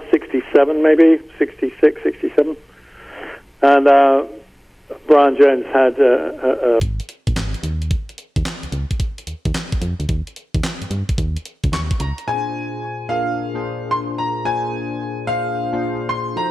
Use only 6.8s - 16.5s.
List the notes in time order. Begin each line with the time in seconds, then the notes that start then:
6.81 G#1, kick, closed hi-hat
7.00 closed hi-hat
7.09 closed hi-hat
7.27 A#1, kick, closed hi-hat
7.36 G#1, snare, clap, closed hi-hat
7.54 closed hi-hat
7.63 D#2, closed hi-hat
7.82 closed hi-hat
7.91 kick, closed hi-hat
8.09 closed hi-hat
8.18 closed hi-hat
8.36 D#2, kick, closed hi-hat
8.45 snare, clap, closed hi-hat
8.63 C#2, closed hi-hat
8.72 C#2, closed hi-hat
8.91 kick, closed hi-hat
9.00 kick, closed hi-hat
9.18 closed hi-hat
9.27 D#2, closed hi-hat
9.45 D#2, kick, closed hi-hat
9.54 snare, clap, closed hi-hat
9.72 kick, closed hi-hat
9.82 F2, closed hi-hat
10.00 D2, closed hi-hat
10.09 D#2, kick, closed hi-hat
10.27 closed hi-hat
10.36 closed hi-hat
10.55 D#2, kick, closed hi-hat
10.63 snare, clap, closed hi-hat
10.82 G2, closed hi-hat
10.91 G2, closed hi-hat
11.09 kick, closed hi-hat
11.18 D#2, kick, closed hi-hat
11.37 closed hi-hat
11.45 closed hi-hat
11.64 C#2, kick, closed hi-hat
11.72 D#2 C#6, snare, clap, closed hi-hat
11.91 kick, closed hi-hat
12.00 C#2 A#5, closed hi-hat
12.18 closed hi-hat
12.27 A#2 C4 F4 G#4 C5 G#5
12.34 D4
13.09 A#2 D4 F4 G#4 A#4 F5
13.54 A#2 D4 F4 G#4 C5
13.91 C6
14.18 A#5
14.45 A#2 D4 F4 G#4 C5 G#5
15.27 A#2 D4 F4 G#4 C5 F5
15.72 A#2 D4 F4 G#4 C5
16.09 C6
16.36 F3 D#4 F#4 A4 C5 A#5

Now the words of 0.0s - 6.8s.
67, maybe, 66, 67. And uh, Brian Jones had uh, uh